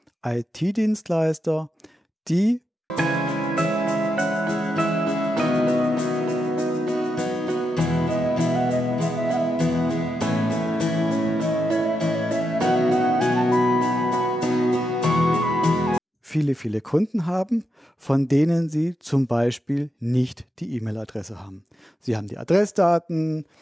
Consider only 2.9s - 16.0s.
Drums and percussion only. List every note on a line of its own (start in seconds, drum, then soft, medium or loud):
2.97 shaker medium
3.13 shaker soft
3.28 shaker medium
3.43 shaker soft
3.58 shaker medium
3.73 shaker soft
3.88 shaker medium
4.04 shaker soft
4.19 shaker medium
4.35 shaker soft
4.49 shaker medium
4.64 shaker soft
4.79 shaker medium
5.08 shaker medium
5.24 shaker soft
5.38 shaker medium
5.54 shaker soft
5.68 shaker medium
5.84 shaker soft
5.99 shaker medium
6.14 shaker soft
6.29 shaker medium
6.44 shaker soft
6.58 shaker medium
6.74 shaker soft
6.89 shaker medium
7.04 shaker soft
7.19 shaker medium
7.34 shaker soft
7.50 shaker medium
7.80 shaker medium
8.10 shaker medium
8.40 shaker medium
8.71 shaker medium
9.01 shaker medium
9.31 shaker medium
9.60 shaker medium
9.90 shaker medium
10.21 shaker medium
10.51 shaker medium
10.81 shaker medium
11.11 shaker medium
11.41 shaker medium
11.71 shaker medium
12.01 shaker medium
12.31 shaker medium
12.61 shaker medium
12.92 shaker medium
13.22 shaker medium
13.52 shaker medium
13.82 shaker medium
14.12 shaker medium
14.42 shaker medium
14.72 shaker medium
15.03 shaker medium
15.34 shaker medium
15.64 shaker loud
15.94 shaker medium